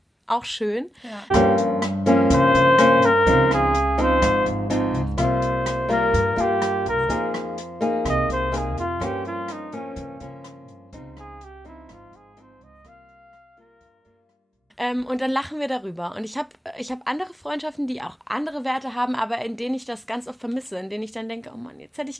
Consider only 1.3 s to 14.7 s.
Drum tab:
HH |xxxxxxxx|xxxxxxxx|xxxxxxxx|xxxxxxxx|
SD |r-r---r-|-r--r---|r-r---r-|-r--r---|
BD |o---o---|o---o---|o---o---|o---o---|

HH |xxxxxxxx|xxxxxxxx|xxxxxxxx|
SD |r-r---r-|-r--r---|r-r---r-|
BD |o---o---|o---o---|o---o---|